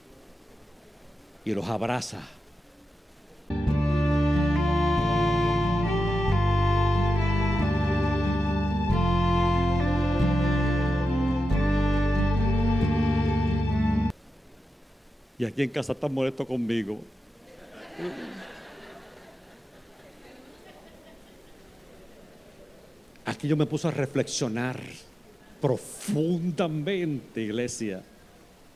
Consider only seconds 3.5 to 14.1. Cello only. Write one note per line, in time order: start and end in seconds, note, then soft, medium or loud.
3.71 4.58 D4 medium
4.57 5.86 F4 loud
5.87 6.33 G4 medium
6.32 7.17 F4 loud
7.19 7.63 E4 medium
7.62 8.58 D4 medium
8.92 9.81 F4 medium
9.80 11.09 D4 medium
11.09 11.49 C4 medium
11.53 12.35 D4 medium
12.39 13.65 A#3 medium
13.70 14.10 A3 medium